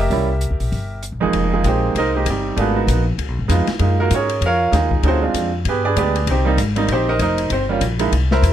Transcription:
Already playing: E5
0.00 G4 A#4
0.10 C2 G3 A#3 C#4 E4, kick, open hi-hat
0.41 closed hi-hat
0.51 C#2
0.60 A#1, open hi-hat
0.72 G1, kick, open hi-hat
1.03 closed hi-hat
1.12 A#1
1.20 G1 F2 G#3 A#3 D#4 G#4
1.33 F1, kick, ride
1.53 G#3 D#4 F4 G#4
1.64 A#1 G#3 A#3 C4 D#4 G4 C5 G5, kick, hi-hat pedal, ride
1.68 G#4
1.95 C2 D#4 A#4 C5 D#5, kick, ride
2.15 G#3 A#3 D#4 G4
2.26 G1 G3, kick, hi-hat pedal, ride
2.30 C4 D#4 G4
2.56 G#1 A3 A#3 D4 F4 F#4 B4, kick, ride
2.61 B3 G#4
2.74 A#3 B3 D#4 F#4
2.87 A#1, kick, hi-hat pedal, ride
3.18 C#2, kick, ride
3.28 B1
3.39 G#1
3.48 F2 G#3 B3 D#4 F4, kick, hi-hat pedal, ride
3.67 muted upright bass stroke, snare, ride
3.79 F#2 G#3 A#3 D#4 F4, kick, ride
4.00 A#3 F4 F#4 A#4
4.11 G#2 C#5, kick, hi-hat pedal, ride
4.15 C#4 G#4 A#4
4.29 ride
4.41 F2, kick, ride
4.46 F4 A#4 C#5 F5
4.72 D#2 G#3 A#3 D#4 F4, kick, snare, hi-hat pedal, ride
4.76 G#3 D#4 G#4
4.91 kick
5.03 D2 A3 C#4 D#4 F#4, kick, ride
5.08 C4 F4 G#4 C5
5.22 G#3 C4 D4 F4
5.34 F2, kick, hi-hat pedal, ride
5.65 G2 G4 G#4 B4, kick, ride
5.69 B3
5.85 D4 G#4 B4 D5
5.96 D2 G#3 B3 D4 G4 G#4 B4 D5, kick, hi-hat pedal, ride
6.15 ride
6.27 C2 D#4 C5, kick, ride
6.31 C4 G4
6.45 G3 A#3 C4 D#4
6.57 G#1, kick, hi-hat pedal, ride
6.76 G3 A#3 C4 D#4, ride
6.88 A#1 C5, kick, ride
6.93 C4 D#4 G4
7.09 D#4 A#4 C5 D#5
7.19 F1 D#4 A#4 C5 D#5, kick, hi-hat pedal, ride
7.38 ride
7.50 G1 C4 C5, kick, ride
7.69 G3 A#3 C#4 F4
7.81 A#1, kick, hi-hat pedal, ride
7.99 G#3 A#3 D#4 E4, ride
8.12 C2, kick, ride
8.31 E4 A#4 C5 E5, snare
8.42 E2, kick, hi-hat pedal, ride

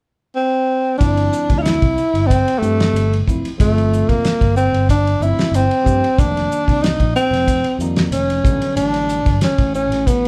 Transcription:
0.35 C4
0.98 G1 F3 A3 C4 D4 E4, kick, hi-hat pedal, ride
1.17 ride
1.33 hi-hat pedal
1.50 D2, kick, ride
1.58 E4 F4
1.65 snare, hi-hat pedal, ride
1.82 C2, kick, ride
1.97 hi-hat pedal
2.14 G1, ride
2.26 C4, kick
2.31 hi-hat pedal, ride
2.48 ride
2.59 G2 F3 A3 C4, hi-hat pedal
2.63 G4
2.80 snare, ride
2.93 G1, hi-hat pedal, ride
3.13 ride
3.27 F1 F3 A3 C4 E4, kick, hi-hat pedal
3.44 muted fingered electric bass stroke, ride
3.58 G1 F3 A3 C4 F4 A4, kick, hi-hat pedal, ride
3.78 ride
3.93 hi-hat pedal
4.09 F1 A#3, kick, ride
4.25 snare, hi-hat pedal, ride
4.41 G1, kick, ride
4.56 C4, hi-hat pedal
4.72 G1, ride
4.89 D4, kick, hi-hat pedal, ride
5.07 ride
5.20 G1 F3 A3 C4 E4, hi-hat pedal
5.39 snare, ride
5.51 G1 C4, hi-hat pedal, ride
5.71 ride
5.83 G2 F3 A3 C4 G4, kick, hi-hat pedal
6.04 ride
6.17 F1 D#3 G3 A#3 D4, kick, hi-hat pedal, ride
6.37 snare, ride
6.51 hi-hat pedal
6.67 C2, kick, ride
6.82 D#4, snare, hi-hat pedal, ride
6.99 A#1, kick, ride
7.16 C4, hi-hat pedal
7.31 F1, snare, ride
7.48 kick, hi-hat pedal, ride
7.64 ride
7.79 F2 D#3 G3 A#3 D#4, hi-hat pedal
7.96 snare, ride
8.11 F1 C#4, hi-hat pedal, ride
8.30 ride
8.43 A1 D3 F#3 G3 B3, kick, hi-hat pedal
8.60 muted fingered electric bass stroke, ride
8.76 A1 D4, hi-hat pedal, ride
8.94 snare, ride
9.09 hi-hat pedal
9.26 G1, kick, ride
9.41 C#4, snare, hi-hat pedal, ride
9.58 A1, kick, ride
9.74 C#4, hi-hat pedal
9.90 A1, snare, ride
10.06 B3, kick, hi-hat pedal, ride

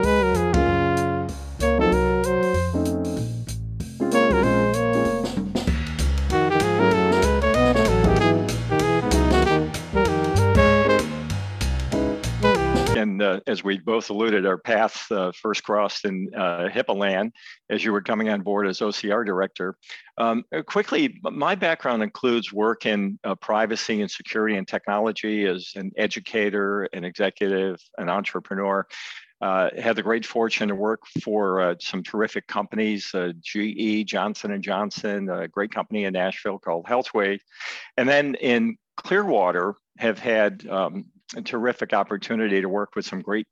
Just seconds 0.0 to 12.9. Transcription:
0.03 C#2 G#3 B4, kick, open hi-hat
0.23 F#3 A#4
0.33 F2 F3 G#4, closed hi-hat
0.53 C#3 G#3 A#3 C#4 F4, kick, ride
0.66 F#2
0.97 closed hi-hat
1.28 C#2, kick, open hi-hat
1.59 C#2 A#3 C#5, closed hi-hat
1.78 F3 F#3 A#3 C4 D#4 A4
1.91 C2 F#3 A#4, kick, open hi-hat
2.23 F#3 C5, closed hi-hat
2.42 muted upright bass stroke, open hi-hat
2.53 F2, kick, open hi-hat
2.73 A3 C4 C#4 D#4
2.85 closed hi-hat
3.04 open hi-hat
3.16 A#1, kick, open hi-hat
3.47 A1, closed hi-hat
3.80 F1, kick, open hi-hat
4.00 G#3 C4 C#4 F4
4.11 A#3 C#5, closed hi-hat
4.30 F#3 A#4, kick, open hi-hat
4.42 A#1 G#3 C4 C#4 F4 C5, kick, open hi-hat
4.73 A#3 C#5, closed hi-hat
4.93 G#3 C4 C#4 F4, open hi-hat
5.04 F1, kick, open hi-hat
5.24 snare
5.37 high tom
5.55 snare
5.67 D#2, kick, crash
5.86 ride
5.98 C#2, kick, hi-hat pedal, ride
6.17 ride
6.30 F2 D#3 F#4, kick, ride
6.50 D#3 G4
6.60 G#2 F3 G#4, kick, hi-hat pedal, ride
6.79 F#3 A3 C#4 E4 G#4 A#4
6.91 F#2 F#3 A4, kick, ride
7.11 F#3 A#4, snare
7.22 C#2 G#3 B4, kick, hi-hat pedal, ride
7.41 A3 C#5, ride
7.54 B1 B3 D#5, kick, ride
7.64 snare
7.75 A3 C#5, snare
7.85 A1 F#3 A4, kick, hi-hat pedal, ride
8.04 F#3 B3 D#4 E4 G#4, kick, ride
8.08 D#3 G4
8.16 G#1, kick, ride
8.20 E3 G#4
8.48 A#1, kick, hi-hat pedal, ride
8.69 D#3 G4
8.79 B1 G#4, kick, ride
8.84 E3
9.02 G#2 B3
9.10 C#2 F#3 B3 D#4 E4 G#4, kick, hi-hat pedal, ride
9.15 B2
9.30 D#3 F#4, snare, ride
9.42 D#2 G4, kick, ride
9.48 D#3
9.74 E2, kick, hi-hat pedal, ride
9.93 G3 A#4, kick
10.05 F2 D#3 G4, kick, ride
10.24 ride
10.34 G2 G3, hi-hat pedal
10.39 A#4
10.55 G#3 C#5, kick, crash
10.66 G#2
10.84 G#3 C4 D#4 G4 A#4
10.89 C5
10.98 D#2, kick, hi-hat pedal, ride
11.30 G2, kick, ride
11.61 C2, kick, hi-hat pedal, ride
11.79 ride
11.91 C#2 G#3 C#4 D#4 E4 B4, kick, ride
12.23 A#1, kick, hi-hat pedal, ride
12.42 G#3 B4, ride
12.54 C2 E3 G4, kick, ride
12.74 snare
12.86 A1 G3 A#4, kick, hi-hat pedal, ride

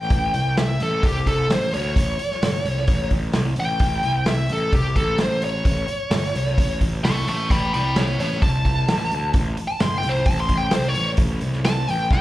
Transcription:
Already playing: G5
0.10 A1, kick, open hi-hat
0.34 C2, open hi-hat
0.57 E5, snare, open hi-hat
0.80 A1 A4, open hi-hat
1.03 C2 G4, kick, open hi-hat
1.26 A4, kick, open hi-hat
1.50 A1 C5, snare, open hi-hat
1.73 D2 C#5, open hi-hat
1.96 A1, kick, open hi-hat
2.19 muted picked electric bass stroke, open hi-hat
2.31 snare
2.43 G1, snare, open hi-hat
2.65 C2, open hi-hat
2.77 snare
2.87 A1, kick, open hi-hat
3.11 A1, kick, open hi-hat
3.33 C2, snare, open hi-hat
3.56 A1, open hi-hat
3.60 G5
3.79 A1, kick, open hi-hat
4.03 C2, open hi-hat
4.26 E5, snare, open hi-hat
4.49 A1 A4, open hi-hat
4.73 C2 G4, kick, open hi-hat
4.96 A1 A4, kick, open hi-hat
5.18 snare, open hi-hat
5.22 C5
5.42 C#5, open hi-hat
5.65 A1, kick, open hi-hat
5.88 muted picked electric bass stroke, open hi-hat
6.10 G1, snare, open hi-hat
6.35 C2, open hi-hat
6.47 snare
6.58 A1, kick, open hi-hat
6.81 A1, kick, open hi-hat
7.04 C2 A5 C#6, snare, open hi-hat
7.27 A1 A5 C#6, open hi-hat
7.50 A1 G5 B5, kick, open hi-hat
7.73 C2 G5 B5, open hi-hat
7.96 C#5 A5, snare, open hi-hat
8.19 A1 C#5 A5, open hi-hat
8.32 snare
8.42 C2 A5, kick, open hi-hat
8.65 kick, open hi-hat
8.88 A1, snare, open hi-hat
9.11 D2, open hi-hat
9.34 A1, kick, open hi-hat
9.57 muted picked electric bass stroke, open hi-hat
9.68 A5
9.80 G1 C6, snare, open hi-hat
9.98 G5
10.03 C2, open hi-hat
10.09 C5
10.15 snare
10.26 A1 A5, kick, open hi-hat
10.40 C6
10.49 A1, kick, open hi-hat
10.58 G5
10.71 C2 C5, snare, open hi-hat
10.88 C#5
10.94 A1, open hi-hat
11.17 A1, kick, open hi-hat
11.41 C2, open hi-hat
11.53 snare
11.64 A5, snare, open hi-hat
11.88 A1 G5, open hi-hat
12.11 C2 G5, kick, snare

